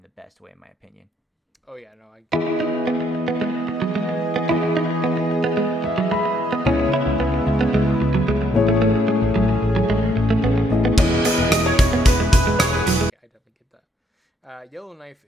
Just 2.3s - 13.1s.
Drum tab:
CC |--------|--------|--------|--------|
HH |--------|--------|--------|--------|
SD |--------|--------|--------|--------|
BD |--------|--------|--------|--------|

CC |x-------|
HH |-xxxxxxx|
SD |--r---r-|
BD |o--ooo--|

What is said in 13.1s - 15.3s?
I definitely get that. Uh, Yellowknife